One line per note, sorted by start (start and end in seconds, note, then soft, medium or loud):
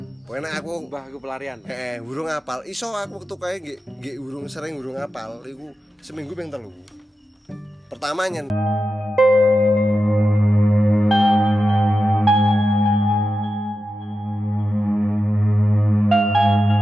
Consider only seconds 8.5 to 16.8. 8.50 9.15 G#2 medium
8.50 8.70 D#5 medium
8.50 8.91 G5 soft
9.18 13.76 G#2 medium
9.18 10.62 C5 medium
11.11 12.54 G5 medium
12.27 13.70 G#5 medium
13.81 16.82 G#2 medium
16.11 16.82 F5 medium
16.35 16.82 G#5 soft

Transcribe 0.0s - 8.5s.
Pokoknya aku mbahku pelarian Eh, urung apal. Iso aku ketukae nggih nggih urung sering urung apal. Iku seminggu ping telu. Pertama